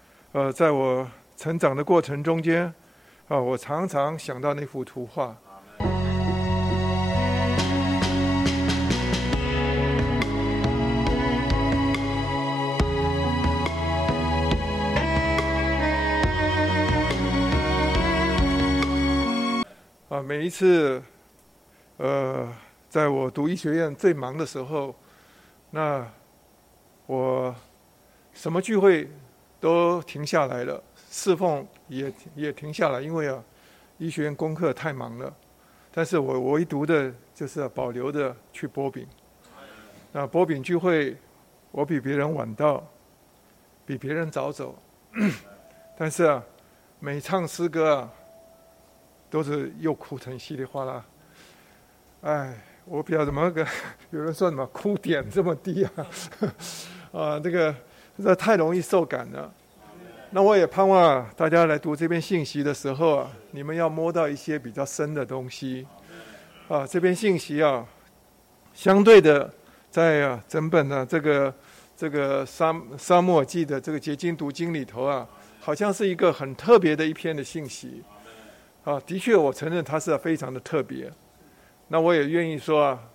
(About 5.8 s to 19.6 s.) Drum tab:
CC |----------------|x---------------|----------------|----------------|
SD |--------o-o-oooo|----r-------r---|----r-------r---|----r-------r---|
FT |----------------|o--o--o-o--o----|o--o--o-o--o----|o--o--o-o--o----|
BD |----------------|o-------o-o-----|o-------o-------|o-------o-o-----|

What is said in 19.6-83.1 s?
啊，每一次。呃，在我读医学院最忙的时候，那我什么聚会都停下来了，侍奉也也停下来，因为啊，医学院功课太忙了。但是我唯独的就是保留的去波饼。那波饼聚会，我比别人晚到，比别人早走，但是啊，每唱诗歌啊，都是又哭成稀里哗啦。哎，我不知道怎么个，有人说什么哭点这么低啊？啊，这个这太容易受感了。那我也盼望大家来读这篇信息的时候啊，你们要摸到一些比较深的东西。啊，这篇信息啊，相对的，在啊整本的这个这个沙沙漠记的这个结晶读经里头啊，好像是一个很特别的一篇的信息。啊，的确，我承认它是非常的特别。那我也愿意说啊，